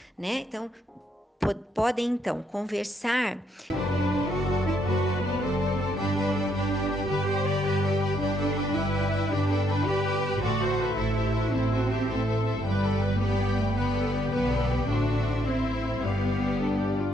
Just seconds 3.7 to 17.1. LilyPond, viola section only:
\new Staff \with { instrumentName = "Viola section" } { \time 12/8 \key g \major \tempo 4. = 107 b'4. a'4. b'4. a'4. | g'8 b'8 a'8 g'4. b'8 c''8 d''8 b'8 a'8 b'8 | g'8 a'8 b'2 g'8 a'8 b'2 | d''8 c''8 b'8 a'8 g'8 fis'8 e'8 fis'8 g'8 a'4. |
b'8 a'8 b'8 g'4. b'8 a'8 g'8 b'8 a'8 g'8 | fis'4. e'4. g'4. a'8 g'8 f'8 | }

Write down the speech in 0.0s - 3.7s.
né? Então podem então conversar.